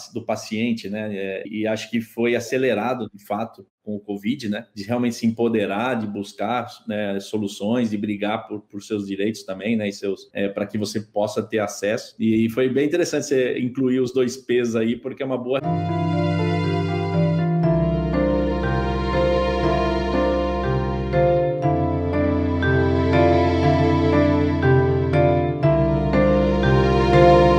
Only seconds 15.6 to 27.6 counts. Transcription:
X:1
M:4/4
L:1/8
Q:1/4=120
K:Gm
V:1 name="Marimba"
f z d z G z d z | [K:Cmix] e z c z G z c z | e z c z G z c z | f z d z G z d z |
f z d z G z d z | e z c z G z c z |]
V:2 name="String section"
[=Bf]6- [Bf] z | [K:Cmix] [FB]8- | [FB]6- [FB] z | [EA]8- |
[EA]6- [EA] z | [FB]8 |]
V:3 name="French horn"
F F F F F F F z | [K:Cmix] F8- | F6- F z | E8- |
E6- E z | F8 |]
V:4 name="Grand piano"
z =E z A z G z F | [K:Cmix] E z D z G z F z | E z D z G z F z | E z D z G z F z |
E z D z G z F z | E z D z G z F z |]
V:5 name="Harp" clef=bass
=E,4 D,2 E,2 | [K:Cmix] D,2 G,2 C,2 D,2 | D,2 G,2 C,2 D,2 | D,2 G,2 C,2 D,2 |
D,2 G,2 C,2 D,2 | D,2 G,2 C,2 D,2 |]
V:6 name="Bass clarinet" clef=bass
G,,8 | [K:Cmix] C,,8- | C,,8 | F,,8- |
F,,8 | C,,8 |]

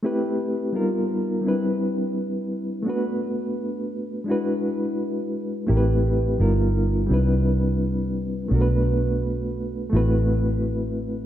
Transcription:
X:1
M:4/4
L:1/8
Q:"Swing 16ths" 1/4=85
K:Ador
V:1 name="Reed electric piano"
[A,CEGB]2 [G,B,^D=F^A]2 [G,C=DEB]4 | [A,B,DFB]4 [^G,DEFB]4 | [A,CEG_B=B]2 [G,B,^D=F^A]2 [G,C=DEB]4 | [A,B,DF_B=B]4 [A,B,CEFB]4 |]
V:2 name="Fingered electric bass" clef=bass
z8 | z8 | A,,,2 G,,,2 C,,4 | B,,,4 A,,,4 |]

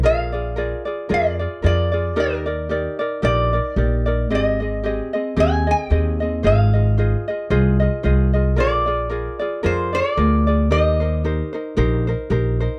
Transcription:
X:1
M:4/4
L:1/8
Q:"Swing" 1/4=112
K:Eb
V:1 name="Resonator guitar played with a steel bar"
f4 d2 d2 | B3 z d2 z2 | e4 a g3 | f6 z2 |
d4 c d3 | e6 z2 |]
V:2 name="Ukulele"
[FABd] [FAd] [FABd] [FAd] [FABd] [FAd] [FABd] [FAd] | [EGBd] [EBd] [EGBd] [EBd] [EGBd] [EBd] [EGBd] [EBd] | [CGAe] [CAe] [CGAe] [CAe] [CGAe] [CAe] [CGAe] [CAe] | [FAce] [FAe] [FAce] [FAe] [FAce] [FAe] [FAce] [FAe] |
[FABd] [FAd] [FABd] [FAd] [FABd] [FAd] [FABd] [FAd] | [EGBc] [EBc] [EGBc] [EBc] [EGBc] [EBc] [EGBc] [EBc] |]
V:3 name="Upright bass" clef=bass
B,,,4 F,,2 F,,2 | E,,4 B,,,2 B,,,2 | A,,,4 E,,2 E,,2 | A,,,4 C,,2 C,,2 |
B,,,4 F,,2 D,,2 | E,,4 B,,,2 B,,,2 |]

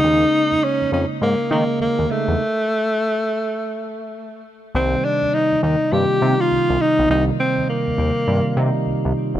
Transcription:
X:1
M:4/4
L:1/16
Q:"Swing 16ths" 1/4=102
K:Ebmix
V:1 name="Alto saxophone"
E4 D2 D2 B,2 B,2 B,2 =A,2- | =A,12- A,2 z2 | [K:Cm] C2 D2 E2 E2 G3 F3 E2 | E2 C2 B,8 z4 |]
V:2 name="Tine electric piano" clef=bass
[D,A,B,E]6- [D,A,B,E] z3 [D,A,B,E]4 [D,A,B,E]2 | z16 | [K:Cm] [C,E,G,B,E]6- [C,E,G,B,E] z [C,E,G,B,F]2 [C,E,G,B,E]6 | [C,E,G,B,E]6- [C,E,G,B,E] z [C,E,G,B,F]2 [C,E,G,B,E]6 |]
V:3 name="Analog synth bass" clef=bass
E,,2 z F,, z F,, F,, z A,, z E, z E,, E,, z =E,, | z16 | [K:Cm] C,,2 z E,, z E,, E,, z G,, z C, z C,, C,, z =B,,, | C,,2 z E,, z E,, E,, z G,, z C, z C,, C,, z =E,,, |]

